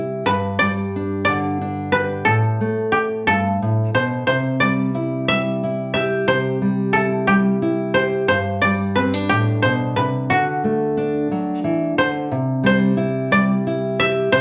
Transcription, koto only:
Already playing: G4 A4
0.26 B4
0.59 D5
1.25 D5
1.92 B4
2.25 A4
2.92 G4
3.27 A4
3.95 C5
4.27 C5
4.60 D5
5.28 E5
5.94 E5
6.28 C5
6.93 A4
7.27 G4
7.94 C5
8.28 C5
8.62 D5
8.96 B4
9.29 G4
9.62 C5
9.96 B4
10.30 F#4
11.98 C5
12.66 C5
13.32 D5
14.00 E5
14.32 C5

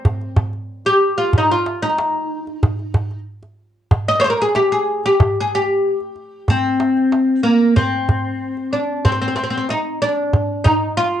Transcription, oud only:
Already playing: C4
0.86 G4
1.18 F4
1.38 D#4
1.51 F4
1.82 D#4
4.08 D#5
4.20 C5 C#5
4.24 C5
4.30 A#4
4.42 G#4
4.56 G4
4.72 G#4
5.06 G4
5.40 G#4
5.55 G4
6.50 C4
7.43 A#3
7.76 C4
8.73 D4
9.05 C4
9.12 C4
9.22 C4
9.28 C4
9.36 C4
9.44 C4
9.50 C4
9.57 C4
9.70 D#4
10.02 D4
10.64 D#4
10.97 F4

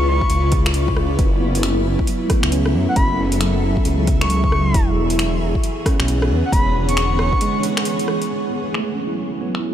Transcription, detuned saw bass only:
0.08 C#2
0.30 C#2
0.97 C#2
1.19 F#1
1.85 F#1
2.44 C#2
2.74 F#2
2.96 F#1
3.63 F#1
3.85 C#2
4.74 E1
5.42 E1
6.00 B1
6.31 E2
6.53 E1
7.19 E1

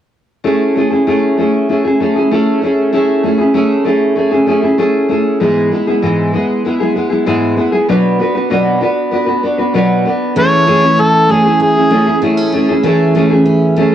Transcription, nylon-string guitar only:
0.44 A3 C#4 E4 G#4
0.76 A3 C#4 E4 G#4
0.91 C#4 E4 G#4
1.07 A3 C#4 E4 G#4
1.37 A3 C#4 E4 G#4
1.69 A3 C#4 E4 G#4
1.85 C#4 E4 G#4
2.00 A3 C#4 E4 G#4
2.16 C#4 E4 G#4
2.31 A3 C#4 E4 G#4
2.62 A3 C#4 E4 G#4
2.93 A3 C#4 E4 G#4
3.23 A3 C#4 E4 G#4
3.38 C#4 E4 G#4
3.54 A3 C#4 E4 G#4
3.85 A3 C#4 E4 G#4
4.16 A3 C#4 E4 G#4
4.31 C#4 E4 G#4
4.46 A3 C#4 E4 G#4
4.62 C#4 E4 G#4
4.78 A3 C#4 E4 G#4
5.09 A3 C#4 E4 G#4
5.40 G#2 E3 G#3 B3 E4 G#4
5.72 G#3 B3 E4 G#4
5.87 G#3 B3 E4 G#4
6.02 G#2 E3 G#3 B3 E4 G#4
6.33 G#3 B3 E4 G#4
6.65 G#3 B3 E4 G#4
6.80 G#3 B3 E4 G#4
6.95 G#3 B3 E4 G#4
7.10 G#3 B3 E4 G#4
7.26 G#2 E3 G#3 B3 E4 G#4
7.56 G#3 B3 E4 G#4
7.72 G#3 B3 E4 G#4
7.89 B2 F#3 B3 D4 F#4 B4
8.19 B3 D4 F#4 B4
8.35 B3 D4 F#4 B4
8.50 B2 F#3 B3 D4 F#4 B4
8.80 B3 D4 F#4 B4
9.11 B3 D4 F#4 B4
9.26 B3 D4 F#4 B4
9.43 B3 D4 F#4 B4
9.58 B3 D4 F#4 B4
9.74 B2 F#3 B3 D4 F#4 B4
10.05 B3 D4 F#4 B4
10.36 A3 C#4 E4 G#4
10.67 A3 C#4 E4 G#4
10.84 C#4 E4
11.29 A3 C#4 E4 G#4
11.45 C#4 E4 G#4
11.76 C#4 E4 G#4
11.91 A3 C#4 E4 G#4
12.07 C#4 E4 G#4
12.22 A3 C#4 E4 G#4
12.53 A3 C#4 E4 G#4
12.69 C#4 E4 G#4
12.84 A3 C#4 E4 G#4
13.16 A3 C#4 E4 G#4
13.30 C#4 E4 G#4
13.77 A3 C#4 E4 G#4

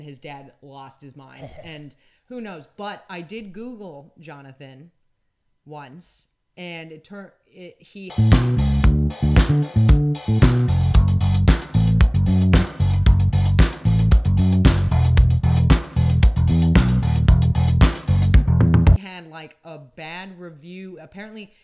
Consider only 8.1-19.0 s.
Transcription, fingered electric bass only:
8.18 A2
8.32 B2
8.57 C#2
8.84 D2
9.23 D2
9.49 D3
9.76 A2
9.89 D3
10.28 A2
10.42 B2
10.68 F1
10.94 F#1
11.21 F#1
11.75 A1
12.14 F#1
12.28 F#2
12.80 F#1
13.06 F#1
13.33 F#1
13.85 A1
14.25 F#1
14.38 F#2
14.65 F#1
14.91 E1
15.43 E1
15.96 E1
16.37 E1
16.50 E2
16.76 B1
17.02 D#1
17.28 E1
17.55 E1
18.08 F#1
18.47 E1
18.60 E2
18.86 E1

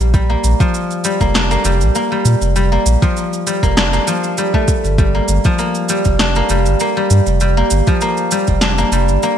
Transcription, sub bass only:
0.00 A#1
0.44 A#1
1.21 F1
1.65 F1
1.81 A#1
2.25 A#2
2.42 F1
2.86 A#1
3.63 F1
4.84 G1
5.29 G1
6.06 F1
6.50 F1
6.66 G1
7.11 G2
7.27 F1
7.71 G1
8.48 F1
8.92 F1
9.09 G1

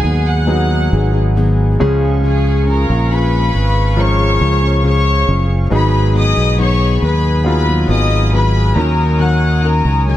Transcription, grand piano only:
Already playing: G#2 F#3 B3 D#4 G#4
0.47 F#3 B3 D#4 G#4
1.79 C#3 F3 G#3 C#4 G#4
3.96 F3 G#3 C#4 A#4
5.70 G#2 F#3 B3 D#4 G#4
7.44 F#3 B3 D#4 F4
8.76 D#3 F#3 C#4 D#4 A#4

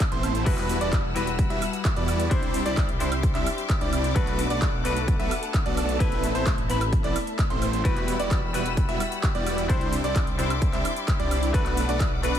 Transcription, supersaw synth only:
0.12 A3 B3 C4 E4 C5
0.46 G3 B3 E4 F#4 B4
0.81 G3 B3 E4 F#4 D5
1.16 G3 B3 E4 F#4 B4
1.50 G3 B3 E4 F#4 E5
1.96 G3 B3 E4 F#4 D5
2.31 C4 D4 E4
2.66 G3 C4 D4 E4 D5
3.00 G3 C4 D4 E4 C5
3.35 G3 C4 D4 E4 E5
3.81 G3 C4 D4 E4 D5
4.16 A3 B3 D4
4.50 A3 B3 D4 F#4 D5
4.85 A3 B3 D4 F#4 B4
5.19 A3 B3 D4 F#4 E5
5.66 A3 B3 D4 F#4 D5
6.00 A3 B3
6.35 A3 B3 C4 E4 C5
6.69 A3 B3 C4 E4 B4
7.04 A3 B3 C4 E4 D5
7.50 A3 B3 C4 E4 C5
7.85 G3
8.19 G3 B3 E4 F#4 D5
8.54 G3 B3 E4 F#4 B4
8.89 G3 B3 E4 F#4 E5
9.35 G3 B3 E4 F#4 D5
9.69 G3 C4 D4 E4 C5
10.04 G3 C4 D4 E4 D5
10.39 G3 C4 D4 E4 C5
10.73 G3 C4 D4 E4 E5
11.19 G3 C4 D4 E4 D5
11.54 B3 B4
11.89 A3 B3 D4 F#4 D5
12.23 A3 B3 D4 F#4 B4

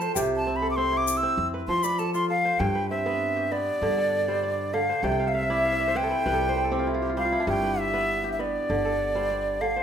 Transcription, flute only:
Already playing: A5
0.15 G5
0.36 A5
0.56 B5
0.71 D6
0.76 C6
0.97 D6
1.17 E6
1.68 C6
1.83 B5
1.99 A5
2.14 C6
2.30 F5
2.59 G5
2.90 E5
3.52 D5
4.74 F5
5.04 G5
5.28 F5
5.34 E5
5.97 G5
7.18 F5
7.49 G5
7.80 E5
8.33 E5
8.40 D5
9.61 F5

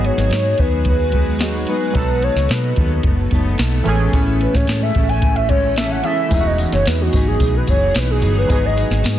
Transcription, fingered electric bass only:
0.17 G#1
0.31 G#2
0.59 D#2
1.95 B1
2.35 C#2
2.50 B2
2.77 D#2
3.04 F#1
3.32 F#1
3.58 B1
3.86 A1
4.13 A1
4.54 A2
4.67 A2
4.96 A1
6.31 E1
6.72 F#1
6.86 E2
7.14 G#1
7.40 B1
7.68 F#1
7.95 B1
8.22 G1
8.50 G#1
8.90 G#1
9.04 G#2

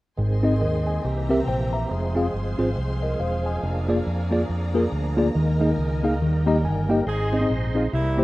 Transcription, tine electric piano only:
0.18 G#2
0.43 C4 D#4 G#4 D#5
0.61 A#4 D#5
0.87 D#5 G#5
1.05 C3
1.29 C4 G4 A#4 E5
1.48 C5 G5
1.73 E5 A#5
2.15 C4 F4 G#4 F5
2.58 C4 F4 G#4 C5
3.02 A#4 D#5
3.20 C5 F5
3.46 D#5 G#5
3.88 A#3 F4 G#4 D5
4.31 A#3 F4 G#4 D5
4.74 A#3 F4 G#4 A#4
5.17 A#3 F4 G#4 D5
5.36 D#3
5.60 A#3 D#4 G#4 D#5
6.03 A#3 D#4 G#4 F5
6.22 D#3
6.46 A#3 D#4 G4 D#5 A#5
6.65 G#5
6.89 A#3 D#4 G4 D#5 G5
7.07 G#2
7.33 C4 D#4 G#4 D#5
7.41 C4 D#4 G#4 D#5
7.75 C4 D#4 G#4 D#5
7.93 C3
8.18 A#3 E4 G4 C5

